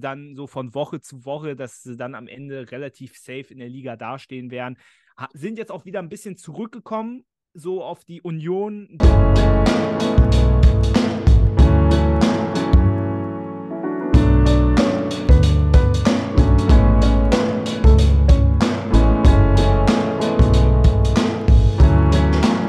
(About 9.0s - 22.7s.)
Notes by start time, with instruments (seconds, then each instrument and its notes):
9.01 fingered electric bass F#1, grand piano E3 G#3 A3, kick, closed hi-hat
9.06 grand piano C#4
9.34 grand piano E3 G#3 A3, closed hi-hat
9.39 grand piano C#4
9.67 snare, clap, closed hi-hat
9.97 grand piano E3 G#3 A3, closed hi-hat
10.01 grand piano B3
10.18 fingered electric bass B1, kick
10.32 closed hi-hat
10.63 kick, closed hi-hat
10.83 closed hi-hat
10.95 snare, clap, closed hi-hat
11.27 fingered electric bass A1, kick, closed hi-hat
11.57 fingered electric bass D2, grand piano E3 F#3 A3, kick, closed hi-hat
11.61 grand piano C#4
11.89 grand piano E3 F#3 A3, closed hi-hat
11.94 grand piano C#4
12.22 snare, clap, closed hi-hat
12.52 grand piano E3 F#3 A3, closed hi-hat
12.57 grand piano C#4
12.73 fingered electric bass F#2, kick
13.70 grand piano C#4 E4
13.83 grand piano D4 F#4
14.01 grand piano B3 D4
14.12 fingered electric bass B1, grand piano D3 F#3 A3, kick, closed hi-hat
14.16 grand piano D4
14.45 upright piano D4 D5, closed hi-hat
14.78 upright piano C#4 C#5, snare, clap, closed hi-hat
15.11 closed hi-hat
15.29 fingered electric bass D2, upright piano B3 B4, kick, closed hi-hat
15.43 closed hi-hat
15.74 upright piano B3 B4, kick, closed hi-hat
15.94 closed hi-hat
16.06 upright piano C#4 C#5, snare, clap, closed hi-hat
16.34 fingered electric bass B1, grand piano D3 F#3 A3, kick, closed hi-hat
16.39 grand piano C#4
16.58 closed hi-hat
16.67 fingered electric bass A1, grand piano A2 E3 G#3 B3, kick, closed hi-hat
16.72 grand piano C#4
17.02 upright piano C#4 C#5, closed hi-hat
17.32 upright piano B3 B4, snare, clap, closed hi-hat
17.66 closed hi-hat
17.84 fingered electric bass C#2, upright piano A3 A4, kick, closed hi-hat
17.98 closed hi-hat
18.28 upright piano C#4 C#5, kick, closed hi-hat
18.62 snare, clap, closed hi-hat
18.91 fingered electric bass A1, grand piano A2 E3 G#3 B3, closed hi-hat
18.95 grand piano C#4
19.23 fingered electric bass F#1, grand piano E3 G#3 A3, kick, closed hi-hat
19.27 grand piano C#4
19.55 grand piano E3 G#3 A3, closed hi-hat
19.60 grand piano C#4
19.88 snare, clap, closed hi-hat
20.18 grand piano E3 G#3 A3, closed hi-hat
20.22 grand piano B3
20.39 fingered electric bass B1, kick, closed hi-hat
20.54 closed hi-hat
20.84 kick, closed hi-hat
21.05 closed hi-hat
21.17 snare, clap, closed hi-hat
21.48 fingered electric bass A1, kick, open hi-hat
21.78 fingered electric bass D2, grand piano E3 F#3 A3, kick, closed hi-hat
21.83 grand piano C#4
22.10 grand piano E3 F#3 A3, closed hi-hat
22.15 grand piano C#4
22.32 snare
22.44 snare, clap, closed hi-hat